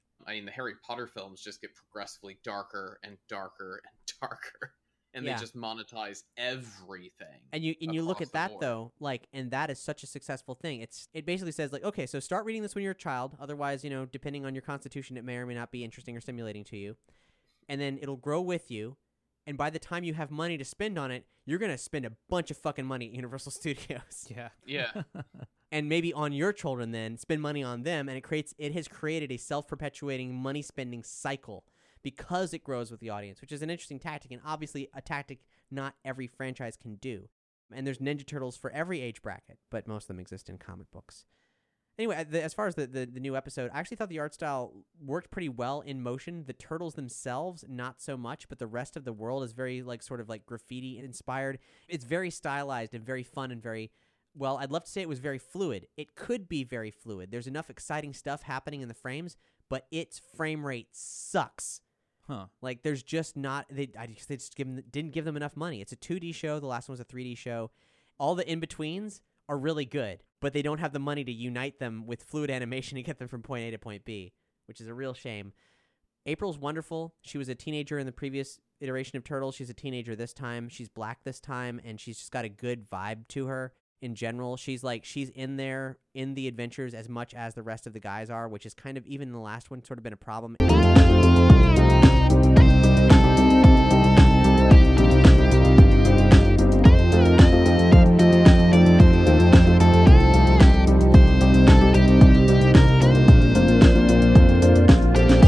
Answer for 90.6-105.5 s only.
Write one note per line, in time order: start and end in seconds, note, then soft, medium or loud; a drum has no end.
90.60 92.53 F3 medium
90.60 96.81 C4 medium
90.60 101.10 D#4 medium
90.60 94.67 G4 medium
90.60 92.53 A4 loud
90.69 90.81 D#2 medium
90.69 90.89 A3 medium
90.69 90.89 C4 medium
90.69 90.89 D#4 medium
90.69 90.89 F4 medium
90.69 91.73 F4 medium
90.69 closed hi-hat medium
90.83 90.95 F2 medium
90.83 closed hi-hat medium
90.96 91.08 F2 loud
90.96 kick loud
90.96 snare loud
90.96 closed hi-hat medium
91.10 91.22 F2 medium
91.10 91.20 A3 medium
91.10 91.20 C4 medium
91.10 91.20 D#4 medium
91.10 91.20 F4 medium
91.10 closed hi-hat soft
91.23 91.35 F2 loud
91.23 91.73 A3 medium
91.23 91.73 C4 medium
91.23 91.73 D#4 medium
91.23 91.73 F4 medium
91.23 closed hi-hat loud
91.36 91.48 F2 medium
91.36 closed hi-hat medium
91.50 91.62 C2 loud
91.50 kick loud
91.50 closed hi-hat medium
91.63 91.75 C2 medium
91.63 closed hi-hat soft
91.73 91.88 C2 medium
91.73 91.97 A3 medium
91.73 91.97 C4 medium
91.73 92.26 D#4 medium
91.73 91.97 D#4 medium
91.73 91.97 F4 medium
91.73 closed hi-hat medium
91.90 92.02 C2 medium
91.90 closed hi-hat medium
92.03 92.15 C2 loud
92.03 kick loud
92.03 snare loud
92.03 closed hi-hat medium
92.17 92.29 C2 medium
92.17 closed hi-hat soft
92.30 92.42 C2 medium
92.30 92.80 C3 medium
92.30 92.80 G3 medium
92.30 92.80 C4 medium
92.30 92.80 D#4 medium
92.30 92.80 G4 medium
92.30 closed hi-hat medium
92.43 92.55 C2 medium
92.43 closed hi-hat medium
92.57 92.69 C2 loud
92.57 93.07 C5 loud
92.57 kick loud
92.57 closed hi-hat medium
92.70 92.82 C2 medium
92.70 closed hi-hat soft
92.83 92.95 C2 medium
92.83 93.04 C3 medium
92.83 93.04 G3 medium
92.83 93.04 C4 medium
92.83 93.04 D#4 medium
92.83 93.04 G4 loud
92.83 closed hi-hat medium
92.97 93.09 C2 medium
92.97 closed hi-hat medium
93.10 93.22 C2 loud
93.10 93.60 A4 medium
93.10 kick loud
93.10 snare loud
93.10 closed hi-hat medium
93.24 93.36 C2 medium
93.24 93.34 C3 medium
93.24 93.34 G3 medium
93.24 93.34 C4 medium
93.24 93.34 D#4 medium
93.24 93.34 G4 medium
93.24 closed hi-hat soft
93.37 93.49 C2 loud
93.37 93.87 C3 medium
93.37 93.88 G3 medium
93.37 93.87 C4 medium
93.37 93.88 D#4 medium
93.37 93.88 G4 medium
93.37 closed hi-hat loud
93.50 93.63 C2 medium
93.50 closed hi-hat medium
93.64 93.76 C2 loud
93.64 94.74 A4 loud
93.64 kick loud
93.64 closed hi-hat medium
93.77 93.89 C2 medium
93.77 closed hi-hat soft
93.91 94.03 C2 medium
93.91 94.11 C3 medium
93.91 94.11 G3 medium
93.91 94.11 C4 medium
93.91 94.11 D#4 medium
93.91 94.11 G4 medium
93.91 closed hi-hat medium
94.04 94.16 C2 medium
94.04 closed hi-hat medium
94.17 94.29 C2 loud
94.17 kick loud
94.17 snare loud
94.17 closed hi-hat medium
94.31 94.43 C2 medium
94.31 closed hi-hat soft
94.44 94.56 C2 medium
94.44 94.95 C3 medium
94.44 94.95 G3 medium
94.44 94.95 C4 medium
94.44 94.95 D#4 medium
94.44 94.95 G4 medium
94.44 closed hi-hat medium
94.58 94.70 C2 medium
94.58 closed hi-hat medium
94.71 94.83 C2 loud
94.71 96.83 F4 medium
94.71 94.97 G4 medium
94.71 kick loud
94.71 closed hi-hat medium
94.84 94.96 C2 medium
94.84 closed hi-hat soft
94.98 95.10 A#1 medium
94.98 95.18 C3 medium
94.98 95.18 G3 medium
94.98 95.18 C4 medium
94.98 95.18 D#4 medium
94.98 95.18 G4 loud
94.98 96.55 G4 medium
94.98 closed hi-hat medium
95.11 95.23 C2 medium
95.11 closed hi-hat soft
95.25 95.37 C2 loud
95.25 kick loud
95.25 snare loud
95.25 closed hi-hat medium
95.38 95.50 C2 medium
95.38 95.48 C3 medium
95.38 95.48 G3 medium
95.38 95.48 C4 medium
95.38 95.48 D#4 medium
95.38 95.48 G4 medium
95.38 closed hi-hat soft
95.51 95.63 C2 loud
95.51 96.02 C3 medium
95.51 96.02 G3 medium
95.51 96.02 C4 medium
95.51 96.02 D#4 medium
95.51 96.02 G4 medium
95.51 closed hi-hat loud
95.65 95.77 C2 medium
95.65 closed hi-hat medium
95.78 95.90 G1 loud
95.78 kick loud
95.78 closed hi-hat medium
95.92 96.04 G1 medium
95.92 closed hi-hat soft
96.05 96.17 G1 loud
96.05 96.25 C3 medium
96.05 96.25 G3 medium
96.05 96.25 C4 medium
96.05 96.25 D#4 medium
96.05 96.25 G4 loud
96.05 closed hi-hat medium
96.18 96.30 G1 medium
96.18 closed hi-hat soft
96.32 96.44 G1 loud
96.32 kick loud
96.32 snare loud
96.32 closed hi-hat medium
96.45 96.57 G1 medium
96.45 closed hi-hat soft
96.58 96.71 G1 medium
96.58 96.79 G3 medium
96.58 96.79 C4 medium
96.58 96.79 D#4 medium
96.58 96.79 G4 medium
96.58 closed hi-hat medium
96.72 96.84 G1 medium
96.72 closed hi-hat soft
96.85 96.97 F2 loud
96.85 101.10 F3 medium
96.85 101.10 C4 medium
96.85 101.10 G4 medium
96.85 101.10 A4 loud
96.85 97.35 C5 loud
96.85 kick loud
96.85 closed hi-hat medium
96.99 97.11 F2 medium
96.99 closed hi-hat soft
97.12 97.24 F2 medium
97.12 97.32 A3 medium
97.12 97.32 C4 medium
97.12 97.32 D#4 medium
97.12 97.32 F4 loud
97.12 closed hi-hat medium
97.25 97.37 F2 medium
97.25 closed hi-hat soft
97.39 97.51 F2 loud
97.39 97.92 D#5 loud
97.39 kick loud
97.39 snare loud
97.39 closed hi-hat medium
97.52 97.64 F2 medium
97.52 97.63 A3 medium
97.52 97.63 C4 medium
97.52 97.63 D#4 medium
97.52 97.63 F4 medium
97.52 closed hi-hat soft
97.66 97.78 F2 medium
97.66 98.16 A3 medium
97.66 98.16 C4 medium
97.66 98.16 D#4 medium
97.66 98.16 F4 medium
97.66 closed hi-hat medium
97.79 97.91 F2 medium
97.79 closed hi-hat soft
97.92 98.04 F2 loud
97.92 98.00 F5 loud
97.92 kick loud
97.92 closed hi-hat soft
98.06 98.18 F2 medium
98.06 closed hi-hat soft
98.19 98.31 F2 medium
98.19 98.39 A3 medium
98.19 98.39 C4 medium
98.19 98.39 D#4 medium
98.19 98.39 F4 medium
98.19 98.72 D#5 loud
98.19 closed hi-hat medium
98.33 98.45 F2 medium
98.33 closed hi-hat medium
98.46 98.58 F2 loud
98.46 kick loud
98.46 snare loud
98.46 closed hi-hat medium
98.59 98.71 F2 medium
98.59 closed hi-hat soft
98.73 98.85 F2 medium
98.73 99.23 A3 medium
98.73 99.23 C4 medium
98.73 99.23 D#4 medium
98.73 99.23 F4 medium
98.73 98.98 D5 loud
98.73 closed hi-hat medium
98.86 98.98 F2 medium
98.86 closed hi-hat soft
99.00 99.12 F2 loud
99.00 99.76 C5 loud
99.00 kick loud
99.00 closed hi-hat medium
99.13 99.25 F2 medium
99.13 closed hi-hat soft
99.26 99.38 D#2 loud
99.26 99.47 A3 medium
99.26 99.47 C4 medium
99.26 99.47 D#4 medium
99.26 99.47 F4 loud
99.26 closed hi-hat medium
99.40 99.52 F2 medium
99.40 closed hi-hat soft
99.53 99.65 F2 loud
99.53 kick loud
99.53 snare loud
99.53 closed hi-hat medium
99.67 99.79 F2 medium
99.67 99.77 A3 medium
99.67 99.77 C4 medium
99.67 99.77 D#4 medium
99.67 99.77 F4 medium
99.67 closed hi-hat soft
99.80 99.92 F2 loud
99.80 100.30 A3 medium
99.80 100.30 C4 medium
99.80 100.31 D#4 medium
99.80 100.30 F4 medium
99.80 100.06 A4 medium
99.80 closed hi-hat medium
99.93 100.05 F2 medium
99.93 closed hi-hat medium
100.07 100.19 C2 loud
100.07 100.62 A4 medium
100.07 kick loud
100.07 closed hi-hat soft
100.20 100.32 C2 medium
100.20 closed hi-hat soft
100.34 100.45 C2 medium
100.34 100.54 A3 medium
100.34 100.54 C4 medium
100.34 100.54 D#4 medium
100.34 100.54 F4 medium
100.34 closed hi-hat medium
100.47 100.59 C2 medium
100.47 closed hi-hat soft
100.60 100.72 C2 loud
100.60 100.83 G4 medium
100.60 kick loud
100.60 snare loud
100.60 closed hi-hat medium
100.74 100.86 C2 medium
100.74 closed hi-hat soft
100.87 100.99 C2 medium
100.87 101.38 C3 medium
100.87 101.38 G3 medium
100.87 101.38 C4 medium
100.87 101.38 D#4 medium
100.87 101.38 G4 medium
100.87 closed hi-hat medium
101.01 101.12 C2 medium
101.01 closed hi-hat soft
101.14 101.26 C2 loud
101.14 103.26 G3 medium
101.14 103.26 C4 medium
101.14 103.26 D#4 medium
101.14 101.69 C5 loud
101.14 kick loud
101.14 closed hi-hat medium
101.27 101.39 C2 medium
101.27 closed hi-hat soft
101.41 101.53 C2 medium
101.41 101.61 C3 medium
101.41 101.61 G3 medium
101.41 101.61 C4 medium
101.41 101.61 D#4 medium
101.41 101.61 G4 loud
101.41 closed hi-hat medium
101.54 101.66 C2 medium
101.54 closed hi-hat soft
101.68 101.79 C2 loud
101.68 101.94 A4 loud
101.68 kick loud
101.68 snare loud
101.68 closed hi-hat medium
101.81 101.93 C2 medium
101.81 101.91 C3 medium
101.81 101.91 G3 medium
101.81 101.91 C4 medium
101.81 101.91 D#4 medium
101.81 101.91 G4 medium
101.81 closed hi-hat soft
101.94 102.06 C2 loud
101.94 102.45 C3 medium
101.94 102.45 G3 medium
101.94 102.45 C4 medium
101.94 102.45 D#4 medium
101.94 102.45 G4 medium
101.94 102.71 G4 loud
101.94 closed hi-hat medium
102.08 102.20 C2 medium
102.08 closed hi-hat medium
102.21 102.33 C2 loud
102.21 kick loud
102.21 closed hi-hat medium
102.35 102.46 C2 medium
102.35 closed hi-hat soft
102.48 102.60 C2 medium
102.48 102.68 C3 medium
102.48 102.68 G3 medium
102.48 102.68 C4 medium
102.48 102.68 D#4 medium
102.48 102.68 G4 medium
102.48 closed hi-hat medium
102.61 102.73 C2 medium
102.61 closed hi-hat soft
102.75 102.87 C2 loud
102.75 103.01 A#4 loud
102.75 kick loud
102.75 snare loud
102.75 closed hi-hat medium
102.88 103.00 C2 medium
102.88 closed hi-hat soft
103.01 103.13 C2 medium
103.01 103.52 A#2 medium
103.01 103.52 D4 medium
103.01 103.52 F4 medium
103.01 103.52 A#4 medium
103.01 103.52 C5 medium
103.01 104.85 C5 medium
103.01 closed hi-hat medium
103.15 103.27 C2 medium
103.15 closed hi-hat medium
103.28 103.40 A#1 loud
103.28 105.40 A#3 medium
103.28 105.40 C4 medium
103.28 105.40 D4 loud
103.28 kick loud
103.28 closed hi-hat medium
103.42 103.54 A#1 medium
103.42 closed hi-hat soft
103.55 103.67 F1 medium
103.55 103.75 A#2 medium
103.55 103.75 D4 medium
103.55 103.75 F4 medium
103.55 103.75 A#4 medium
103.55 103.75 C5 loud
103.55 closed hi-hat medium
103.68 103.80 A#1 medium
103.68 closed hi-hat medium
103.82 103.94 A#1 loud
103.82 kick loud
103.82 snare loud
103.82 closed hi-hat medium
103.95 104.07 A#1 medium
103.95 104.05 A#2 medium
103.95 104.05 D4 medium
103.95 104.05 F4 medium
103.95 104.05 A#4 medium
103.95 104.05 C5 medium
103.95 closed hi-hat soft
104.09 104.21 A#1 loud
104.09 104.59 A#2 medium
104.09 104.59 D4 medium
104.09 104.59 F4 medium
104.09 104.59 A#4 medium
104.09 104.59 C5 medium
104.09 closed hi-hat loud
104.22 104.34 A#1 medium
104.22 closed hi-hat medium
104.35 104.47 F2 loud
104.35 kick loud
104.35 closed hi-hat medium
104.35 swell medium
104.49 104.61 F2 medium
104.49 closed hi-hat soft
104.62 104.74 F2 medium
104.62 104.82 A#2 medium
104.62 104.82 D4 medium
104.62 104.82 F4 medium
104.62 104.82 A#4 medium
104.62 104.82 C5 medium
104.62 closed hi-hat loud
104.75 104.87 F2 medium
104.75 closed hi-hat medium
104.89 105.01 A#1 loud
104.89 kick loud
104.89 snare loud
104.89 closed hi-hat medium
105.02 105.14 A#1 medium
105.02 closed hi-hat soft
105.15 105.27 A#1 medium
105.15 105.47 F3 medium
105.15 105.47 C4 medium
105.15 105.47 F4 medium
105.15 105.42 G4 medium
105.15 105.47 A4 medium
105.15 105.47 C5 medium
105.15 closed hi-hat medium
105.29 105.41 A#1 medium
105.29 snare medium
105.29 closed hi-hat medium
105.42 105.47 F2 loud
105.42 105.47 A3 medium
105.42 105.47 C4 medium
105.42 105.47 F4 loud
105.42 105.47 A4 loud
105.42 kick loud
105.42 closed hi-hat medium
105.42 crash loud
105.42 cabasa soft